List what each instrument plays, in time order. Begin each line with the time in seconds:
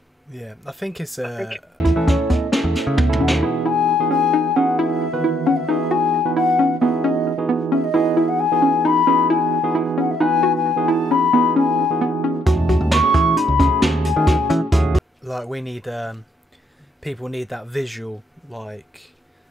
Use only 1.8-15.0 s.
Already playing: picked electric bass E2, flute E5
1.85 synth arpeggio sound E4, kick, closed hi-hat
1.96 picked electric bass E3, tine electric piano A3 C#4 E4 A4
2.07 synth arpeggio sound C#4, flute C#5, kick, snare, closed hi-hat
2.30 synth arpeggio sound B3, flute D#5, kick, closed hi-hat
2.52 tine electric piano A3 C#4 E4 A4, synth arpeggio sound C#4, flute E5, snare, closed hi-hat
2.64 picked electric bass E2
2.75 snare, closed hi-hat
2.87 picked electric bass C#3
2.97 picked electric bass C#2, synth arpeggio sound B3, kick, high tom
3.09 tine electric piano A3 C#4 E4 A4
3.13 mid tom
3.20 picked electric bass D#2, synth arpeggio sound C#4, flute F#5
3.28 snare
3.32 flute E5
3.43 tine electric piano E3 B3 D#4 F#4 G#4, synth arpeggio sound E4
3.66 synth arpeggio sound E4, flute G#5
3.99 tine electric piano E3 B3 D#4 F#4 G#4
4.10 synth arpeggio sound C#4, flute G#5
4.33 synth arpeggio sound D#4
4.55 tine electric piano E3 B3 D#4 F#4 G#4, synth arpeggio sound C#4, flute F#5
4.78 synth arpeggio sound E4, flute E5
5.13 tine electric piano D#3 E3 B3 F#4 B4
5.24 synth arpeggio sound E4
5.46 synth arpeggio sound C#4, flute F#5
5.56 flute E5
5.69 tine electric piano E3 B3 D#4 F#4 G#4, synth arpeggio sound D#4
5.91 synth arpeggio sound F#4, flute G#5
6.25 tine electric piano E3 B3 D#4 F#4 B4
6.35 synth arpeggio sound E4, flute F#5
6.59 synth arpeggio sound C#4
6.80 tine electric piano E3 B3 D#4 F#4 G#4, synth arpeggio sound B3, flute E5
7.03 synth arpeggio sound C#4, flute D#5
7.38 tine electric piano E3 B3 D#4 F#4 G#4
7.49 synth arpeggio sound B3
7.72 synth arpeggio sound C#4, flute E5
7.84 flute D#5
7.94 tine electric piano E3 B3 D#4 F#4 G#4, synth arpeggio sound E4
8.17 synth arpeggio sound E4, flute E5
8.28 flute F#5
8.39 flute G#5
8.52 tine electric piano E3 B3 D#4 F#4 G#4
8.62 synth arpeggio sound C#4
8.85 synth arpeggio sound D#4, flute B5
9.07 tine electric piano E3 B3 D#4 F#4 G#4, synth arpeggio sound C#4
9.30 synth arpeggio sound E4, flute G#5
9.63 tine electric piano E3 B3 D#4 F#4 G#4
9.75 synth arpeggio sound E4
9.98 synth arpeggio sound C#4, flute F#5
10.10 flute E5
10.20 tine electric piano E3 B3 D#4 F#4 B4, synth arpeggio sound D#4, flute G#5
10.43 synth arpeggio sound F#4
10.56 flute G#5
10.76 tine electric piano E3 B3 D#4 F#4 G#4
10.88 synth arpeggio sound E4, flute A5
11.11 synth arpeggio sound C#4, flute B5
11.33 tine electric piano E3 B3 D#4 F#4 G#4, synth arpeggio sound B3
11.56 synth arpeggio sound C#4, flute G#5
11.90 tine electric piano E3 B3 D#4 F#4 G#4
12.01 synth arpeggio sound B3
12.24 synth arpeggio sound C#4
12.46 picked electric bass E2, tine electric piano G#3 A3 C#4 F#4, synth arpeggio sound F#4, flute A5, kick, closed hi-hat
12.69 synth arpeggio sound F#4, kick, closed hi-hat
12.81 picked electric bass D#2
12.91 flute C#6, snare, closed hi-hat
13.03 tine electric piano A3 C#4 F#4 G#4
13.14 picked electric bass E3, synth arpeggio sound C#4, kick, closed hi-hat
13.37 synth arpeggio sound D#4, flute B5, closed hi-hat
13.48 picked electric bass C#2
13.59 tine electric piano A3 C#4 F#4 G#4, synth arpeggio sound C#4, kick, closed hi-hat
13.82 picked electric bass D#2, synth arpeggio sound F#4, flute A5, snare, closed hi-hat
14.05 flute G#5, closed hi-hat
14.16 picked electric bass D#3, tine electric piano A3 C#4 F#4 G#4
14.27 synth arpeggio sound F#4, kick, snare, closed hi-hat
14.50 picked electric bass E3, synth arpeggio sound C#4, closed hi-hat
14.72 picked electric bass D#2, tine electric piano A3 C#4 F#4 G#4, synth arpeggio sound E4, kick, closed hi-hat
14.95 synth arpeggio sound F#4, kick, closed hi-hat